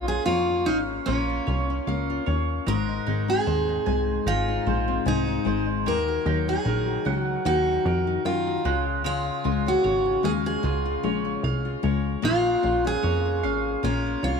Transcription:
Already playing: analog synth bass A#1, mandolin G#3 F4 C#5 F5, nylon-string guitar A#3 F4
0.08 nylon-string guitar C#4, steel-string acoustic guitar G#4
0.26 analog synth bass F2, nylon-string guitar A#3, steel-string acoustic guitar F4, mandolin C#5
0.50 nylon-string guitar F4
0.66 analog synth bass G#1, nylon-string guitar C#4, steel-string acoustic guitar D#4, mandolin F5
1.06 analog synth bass A#1, nylon-string guitar A#3, steel-string acoustic guitar C#4, mandolin F4
1.30 nylon-string guitar F4
1.47 analog synth bass C2, nylon-string guitar C#4, mandolin C#5
1.70 nylon-string guitar C#4
1.87 analog synth bass C#2, nylon-string guitar A#3, mandolin F5
2.10 nylon-string guitar F4
2.26 analog synth bass D#2, nylon-string guitar C#4, mandolin C#5
2.67 analog synth bass G#1, nylon-string guitar G#2, mandolin G#3, steel-string acoustic guitar A#4
2.89 nylon-string guitar D#4
3.07 analog synth bass G#1, nylon-string guitar G#3, mandolin D#4
3.28 nylon-string guitar C4, steel-string acoustic guitar G#4
3.47 analog synth bass D#2, nylon-string guitar G#2, mandolin C5
3.69 nylon-string guitar D#4
3.86 analog synth bass C2, nylon-string guitar G#3, mandolin G#5
4.26 analog synth bass G#1, nylon-string guitar G#2, mandolin D#4, steel-string acoustic guitar F4
4.48 nylon-string guitar D#4
4.66 analog synth bass A#1, nylon-string guitar G#3, mandolin C5
4.88 nylon-string guitar C4
5.06 analog synth bass C2, nylon-string guitar G#2, steel-string acoustic guitar D#4, mandolin G#5
5.27 nylon-string guitar D#4
5.45 analog synth bass G#1, nylon-string guitar G#3, mandolin C5
5.86 analog synth bass D#2, nylon-string guitar D#3, mandolin A#3, steel-string acoustic guitar A#4
6.08 nylon-string guitar F#4
6.26 analog synth bass D#2, nylon-string guitar F#3, mandolin D#4
6.48 nylon-string guitar D#4, steel-string acoustic guitar G#4
6.65 analog synth bass A#1, nylon-string guitar D#3, mandolin A#4
6.87 nylon-string guitar F#4
7.05 analog synth bass C#2, nylon-string guitar F#3, mandolin F#5
7.15 steel-string acoustic guitar F#4
7.45 analog synth bass D#2, nylon-string guitar D#3, mandolin D#4, steel-string acoustic guitar F#4
7.67 nylon-string guitar F#4
7.85 analog synth bass F2, mandolin A#4
8.07 nylon-string guitar D#4
8.25 analog synth bass F#2, nylon-string guitar D#3, steel-string acoustic guitar F4
8.47 nylon-string guitar F#4
8.65 analog synth bass C#2, nylon-string guitar C#3, mandolin G#3
9.04 nylon-string guitar C#3, mandolin G#3, steel-string acoustic guitar F4
9.44 analog synth bass C#2, nylon-string guitar G#3, mandolin F4
9.66 nylon-string guitar C#4, steel-string acoustic guitar F#4
9.84 analog synth bass G#1, nylon-string guitar C#3, mandolin C#5
10.05 nylon-string guitar F4
10.23 analog synth bass D#2, nylon-string guitar G#3, steel-string acoustic guitar G#4, mandolin F5
10.46 steel-string acoustic guitar G#4
10.63 analog synth bass C#2, nylon-string guitar C#3, mandolin F4
10.86 nylon-string guitar F4
11.03 analog synth bass A#1, nylon-string guitar G#3, mandolin C#5
11.25 nylon-string guitar C#4
11.43 analog synth bass C2, mandolin F5
11.65 nylon-string guitar F4
11.83 analog synth bass C#2, nylon-string guitar G#3, mandolin C#5
12.22 analog synth bass A#1, mandolin G#3, nylon-string guitar A#3, steel-string acoustic guitar F4
12.45 nylon-string guitar F4
12.62 analog synth bass A#1, nylon-string guitar C#4, mandolin F4
12.85 nylon-string guitar C#4, steel-string acoustic guitar G#4
13.03 analog synth bass F2, nylon-string guitar A#3, mandolin C#5
13.26 nylon-string guitar F4
13.43 analog synth bass G#1, nylon-string guitar C#4, mandolin F5
13.83 analog synth bass A#1, nylon-string guitar A#3, steel-string acoustic guitar C#4, mandolin F4
14.07 nylon-string guitar F4
14.23 analog synth bass C2, nylon-string guitar C#4, steel-string acoustic guitar F4, mandolin C#5

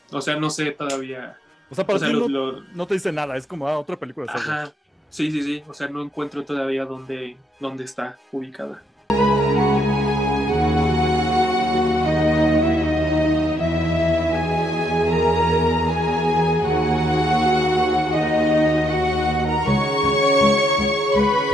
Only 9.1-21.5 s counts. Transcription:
Already playing: cello section C#2, harp C#3 C#4 E4 G#4 C#5
9.19 viola section B4, violin section B5, flute B5
9.37 harp C#4, viola section A#4, violin section A#5, flute A#5
9.56 viola section F#4, violin section F#5, flute F#5
9.75 harp E4, viola section G#4, violin section G#5, flute G#5
10.15 harp G#4
10.51 cello section D#2, harp D#3, viola section F#4, violin section F#5, flute F#5
10.91 harp F#3
11.29 harp A#4
11.67 harp D#5
12.05 harp D#3, viola section D#4, violin section D#5, flute D#5
12.45 harp F#3
12.63 viola section E4, violin section E5, flute E5
12.81 viola section D#4, harp A#4, violin section D#5, flute D#5
13.21 harp D#5
13.58 cello section E2, harp E3, viola section E4, violin section E5, flute E5
13.97 harp E4
14.34 harp F#4, viola section G#4, violin section G#5, flute G#5
14.73 harp G#4
15.11 harp E3, viola section A#4, violin section A#5, flute A#5
15.49 harp E4
15.88 harp F#4, viola section G#4, violin section G#5, flute G#5
16.27 harp G#4
16.65 cello section D#2, harp D#3, viola section F#4, violin section F#5, flute F#5
17.03 harp D#4
17.40 harp F#4
17.78 harp B4
18.14 harp D#3, viola section D#4, violin section D#5, flute D#5
18.52 harp D#4
18.89 harp F#4, viola section F#4, flute F#5, violin section F#5
19.28 harp B4
19.46 viola section A#4, violin section A#5, flute A#5
19.65 cello section C#2, harp C#3, viola section C#5, violin section C#6, flute C#6
20.04 cello section C#2, harp C#4
20.42 cello section C#2, harp E4
20.79 cello section C#2, harp G#4
21.14 cello section C#2, harp C#3, viola section B4, violin section B5, flute B5

